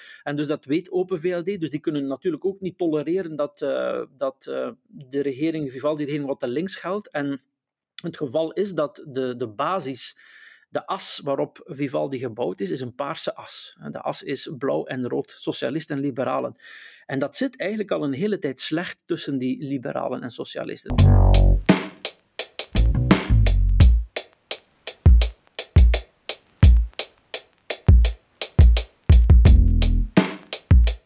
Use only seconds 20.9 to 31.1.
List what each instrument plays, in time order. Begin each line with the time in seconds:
20.98 upright bass F#1, closed hi-hat
21.34 closed hi-hat
21.69 snare, closed hi-hat
22.05 closed hi-hat
22.39 closed hi-hat
22.59 closed hi-hat
22.75 upright bass A1, closed hi-hat
22.95 upright bass B1
23.11 snare, closed hi-hat
23.30 upright bass A1
23.45 upright bass F#1, closed hi-hat
23.80 kick, closed hi-hat
24.16 closed hi-hat
24.51 closed hi-hat
24.87 closed hi-hat
25.06 kick
25.22 closed hi-hat
25.59 closed hi-hat
25.76 kick, closed hi-hat
25.94 closed hi-hat
26.29 closed hi-hat
26.63 kick, closed hi-hat
26.99 closed hi-hat
27.34 closed hi-hat
27.70 closed hi-hat
27.88 kick
28.05 closed hi-hat
28.41 closed hi-hat
28.59 kick, closed hi-hat
28.77 closed hi-hat
29.10 kick, closed hi-hat
29.30 kick
29.45 upright bass E1, kick, closed hi-hat
29.82 closed hi-hat
30.17 snare, closed hi-hat
30.53 closed hi-hat
30.71 kick
30.87 closed hi-hat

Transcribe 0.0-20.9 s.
En dus dat weet Open VLD, dus die kunnen natuurlijk ook niet tolereren dat, uh, dat uh, de regering, Vivaldi-regering, wat te links geldt. En het geval is dat de, de basis, de as waarop Vivaldi gebouwd is, is een paarse as. De as is blauw en rood, socialisten en liberalen. En dat zit eigenlijk al een hele tijd slecht tussen die liberalen en socialisten.